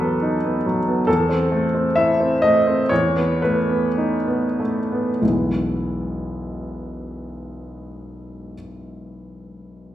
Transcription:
0.00 1.05 E2 soft
0.00 0.14 F#3 soft
0.00 0.44 B3 soft
0.00 0.65 A4 soft
0.00 1.09 B4 medium
0.22 0.56 D#4 soft
0.44 0.78 B3 soft
0.66 1.00 F#3 soft
0.88 1.08 B3 soft
1.07 2.87 E2 soft
1.07 1.95 A4 medium
1.29 1.64 C4 soft
1.52 1.87 A3 soft
1.74 2.10 C4 soft
1.96 2.33 E4 soft
1.96 2.42 E5 medium
2.20 2.57 C4 soft
2.42 2.81 A3 soft
2.42 2.90 D#5 medium
2.67 2.91 C4 soft
2.89 5.18 E2 soft
2.89 3.41 C#5 medium
3.16 3.58 B3 soft
3.42 3.87 A3 soft
3.42 4.59 B4 soft
3.70 4.15 B3 soft
3.98 4.46 D#4 soft
4.28 4.79 B3 soft
4.60 5.10 A3 soft
4.92 5.21 B3 soft
5.21 8.53 E1 soft
5.21 8.53 B1 soft
5.21 8.53 E3 soft
5.21 8.53 G#3 soft
5.21 8.54 B3 soft
5.21 8.54 E4 soft
5.21 8.53 G#4 soft

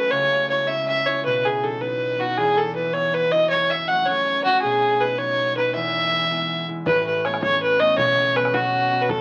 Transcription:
0.00 0.16 F#2 medium
0.00 0.56 A3 medium
0.00 1.63 B3 soft
0.00 0.50 C#4 soft
0.00 0.51 E4 soft
0.00 2.37 F#4 medium
0.00 0.13 B4 medium
0.11 1.29 C#2 medium
0.11 0.49 C#5 loud
0.50 0.67 G#3 soft
0.50 0.68 C#4 soft
0.50 0.68 E4 soft
0.50 0.69 C#5 medium
0.68 1.05 G#3 soft
0.68 1.06 C#4 soft
0.68 1.07 E4 medium
0.68 0.87 E5 medium
0.88 1.08 E5 medium
1.06 1.29 G#3 soft
1.06 3.89 C#4 soft
1.06 1.69 E4 medium
1.06 1.24 C#5 medium
1.25 2.42 B2 medium
1.25 1.47 B4 medium
1.45 1.65 G#4 medium
1.63 1.79 F#3 soft
1.63 1.80 B3 soft
1.63 1.81 D#4 soft
1.63 1.83 A4 medium
1.80 2.18 F#3 soft
1.80 2.19 B3 soft
1.80 2.20 D#4 soft
1.80 2.21 B4 medium
2.19 2.42 F#3 soft
2.19 2.76 B3 soft
2.19 2.44 D#4 medium
2.19 2.39 F#4 medium
2.37 3.55 E2 medium
2.37 2.59 G#4 medium
2.57 2.75 A4 medium
2.76 2.92 F#3 soft
2.76 2.93 B3 soft
2.76 2.94 E4 soft
2.76 2.95 B4 medium
2.93 3.31 F#3 soft
2.93 3.32 B3 soft
2.93 3.32 E4 soft
2.93 3.16 C#5 medium
3.14 3.33 B4 medium
3.32 3.55 F#3 soft
3.32 5.01 B3 soft
3.32 5.08 E4 medium
3.32 3.49 D#5 loud
3.50 4.67 F#2 medium
3.50 3.72 C#5 medium
3.70 3.89 E5 medium
3.88 4.05 F#3 soft
3.88 4.06 A3 soft
3.88 4.07 C#4 soft
3.88 4.07 F#5 medium
4.06 4.43 F#3 soft
4.06 4.44 A3 soft
4.06 4.45 C#4 medium
4.06 4.44 C#5 loud
4.44 4.67 F#3 soft
4.44 6.18 A3 soft
4.44 7.24 C#4 medium
4.44 4.61 F#4 medium
4.62 5.79 B2 medium
4.62 5.03 G#4 medium
5.01 5.17 F#3 soft
5.01 5.18 B3 soft
5.01 5.18 D#4 medium
5.01 5.20 B4 medium
5.17 5.55 F#3 soft
5.17 5.56 B3 soft
5.17 5.56 D#4 soft
5.17 5.56 C#5 medium
5.56 5.79 F#3 soft
5.56 6.12 B3 soft
5.56 5.81 D#4 medium
5.56 5.73 B4 medium
5.75 6.91 E2 medium
5.75 6.65 E5 loud
6.12 6.29 G#3 soft
6.12 6.30 B3 soft
6.12 6.31 E4 soft
6.30 6.67 G#3 soft
6.30 6.68 B3 soft
6.30 6.68 E4 soft
6.68 6.91 G#3 soft
6.68 7.24 B3 soft
6.68 9.21 E4 medium
6.86 8.03 A1 medium
6.86 8.03 A2 medium
6.86 7.05 B4 medium
6.86 bodhran medium
7.07 7.27 B4 medium
7.07 bodhran soft
7.24 7.40 A3 soft
7.24 7.41 B3 soft
7.24 7.41 C#4 soft
7.24 7.42 C#5 medium
7.24 bodhran medium
7.34 bodhran medium
7.41 7.79 A3 soft
7.41 7.79 B3 soft
7.41 7.80 C#4 medium
7.41 7.61 C#5 medium
7.41 bodhran medium
7.63 7.82 B4 medium
7.79 9.21 A3 medium
7.79 8.35 B3 medium
7.79 8.35 C#4 medium
7.79 7.97 D#5 loud
7.97 9.14 B1 medium
7.97 9.14 B2 medium
7.97 8.38 C#5 loud
7.97 bodhran medium
8.19 bodhran soft
8.34 8.51 F#3 soft
8.34 8.53 B3 soft
8.34 8.53 C#4 medium
8.34 8.56 B4 medium
8.34 bodhran medium
8.45 bodhran medium
8.52 8.89 F#3 soft
8.52 8.90 B3 soft
8.52 8.91 C#4 medium
8.52 9.03 F#4 medium
8.52 bodhran medium
8.90 9.14 F#3 medium
8.90 9.21 B3 medium
8.90 9.21 C#4 medium
9.02 9.11 B4 medium
9.08 9.21 A1 medium
9.08 9.21 A2 medium
9.08 9.21 A4 medium
9.08 bodhran medium

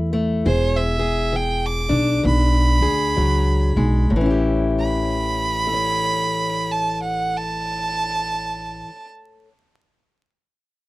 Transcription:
0.00 0.41 E2 loud
0.00 0.39 A2 medium
0.00 0.45 E3 medium
0.00 0.12 A3 medium
0.00 1.89 E4 medium
0.00 0.42 G4 medium
0.13 0.45 A3 medium
0.46 1.85 E1 medium
0.46 1.27 E3 medium
0.46 0.98 G#4 medium
0.46 0.78 C5 loud
0.76 1.38 E5 medium
0.99 2.80 G#4 medium
1.32 2.16 E3 medium
1.32 1.67 G5 medium
1.66 2.23 D6 medium
1.89 2.21 B1 medium
1.89 4.07 D4 medium
2.23 2.77 B1 medium
2.23 3.09 E3 medium
2.23 4.09 B5 loud
2.81 3.12 D2 medium
2.81 4.08 G#4 medium
3.17 3.72 C#2 medium
3.17 3.75 F#3 medium
3.76 4.08 B1 medium
3.76 4.12 G#3 medium
4.10 8.80 A1 medium
4.10 8.84 A2 medium
4.16 8.89 E3 medium
4.21 5.67 C#4 medium
4.26 5.73 E4 medium
4.31 9.04 G4 medium
4.79 6.73 B5 loud
5.67 9.48 A4 medium
5.74 9.52 C#5 medium
6.71 7.02 A5 medium
7.02 7.38 F#5 medium
7.37 9.09 A5 medium

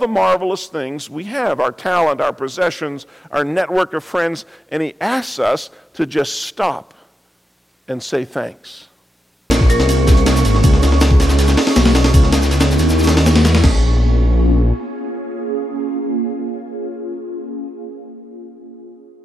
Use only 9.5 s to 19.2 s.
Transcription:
9.50 9.78 A#1 loud
9.50 10.61 A#3 medium
9.50 13.60 C#4 medium
9.50 10.61 F4 medium
9.50 13.60 G#4 medium
9.50 13.64 C#6 medium
9.50 snare loud
9.50 ride medium
9.50 shaker medium
9.61 kick medium
9.61 snare medium
9.70 9.76 A#4 medium
9.70 ride medium
9.70 shaker medium
9.79 10.43 C2 loud
9.79 9.85 A#4 medium
9.79 snare medium
9.79 closed hi-hat soft
9.89 ride medium
9.89 shaker medium
10.07 kick loud
10.07 snare loud
10.07 ride medium
10.07 shaker medium
10.17 closed hi-hat soft
10.26 snare loud
10.26 ride medium
10.26 shaker medium
10.36 snare loud
10.36 shaker medium
10.45 10.62 G#1 medium
10.45 snare medium
10.45 ride medium
10.45 shaker medium
10.55 snare soft
10.64 11.56 C#2 loud
10.64 13.61 B3 medium
10.64 13.61 E4 medium
10.64 kick loud
10.64 ride medium
10.64 shaker medium
10.73 snare soft
10.82 snare medium
10.82 ride medium
10.82 shaker medium
10.92 snare medium
11.01 snare loud
11.01 open hi-hat medium
11.01 shaker medium
11.11 kick loud
11.20 snare medium
11.20 snare loud
11.20 ride medium
11.20 shaker medium
11.29 snare loud
11.29 snare medium
11.29 shaker medium
11.39 snare loud
11.39 ride medium
11.39 shaker medium
11.48 snare medium
11.48 snare loud
11.48 shaker medium
11.57 snare loud
11.57 open hi-hat medium
11.67 snare loud
11.67 open hi-hat medium
11.76 12.12 B1 medium
11.76 snare loud
11.76 open hi-hat medium
11.76 shaker medium
11.85 snare loud
11.85 open hi-hat medium
11.95 snare loud
11.95 open hi-hat medium
11.95 shaker medium
12.04 snare medium
12.04 snare loud
12.04 open hi-hat medium
12.14 12.78 C#2 loud
12.14 kick loud
12.14 ride medium
12.14 shaker medium
12.23 snare soft
12.32 snare loud
12.32 ride medium
12.32 shaker medium
12.42 snare medium
12.42 shaker medium
12.51 snare loud
12.51 ride medium
12.51 shaker medium
12.60 snare loud
12.60 ride medium
12.60 shaker medium
12.70 snare loud
12.70 shaker medium
12.79 13.46 D#2 loud
12.79 snare loud
12.79 ride medium
12.79 shaker medium
12.89 snare loud
12.89 shaker medium
12.99 snare medium
12.99 shaker medium
13.03 snare medium
13.03 shaker medium
13.07 snare loud
13.07 open hi-hat medium
13.07 shaker medium
13.17 snare loud
13.17 closed hi-hat soft
13.17 open hi-hat medium
13.26 snare loud
13.26 open hi-hat medium
13.26 shaker medium
13.35 snare medium
13.35 snare loud
13.35 open hi-hat medium
13.45 13.62 E2 loud
13.45 snare loud
13.45 snare medium
13.45 open hi-hat medium
13.45 shaker medium
13.55 snare loud
13.55 open hi-hat medium
13.64 14.72 A#1 loud
13.64 17.40 A#3 medium
13.64 17.40 C#4 medium
13.64 17.40 F4 medium
13.64 17.40 G#4 medium
13.64 kick loud
13.64 snare loud
13.64 crash medium

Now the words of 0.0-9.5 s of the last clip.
the marvelous things we have our talent, our possessions, our network of friends, and He asks us to just stop and say thanks.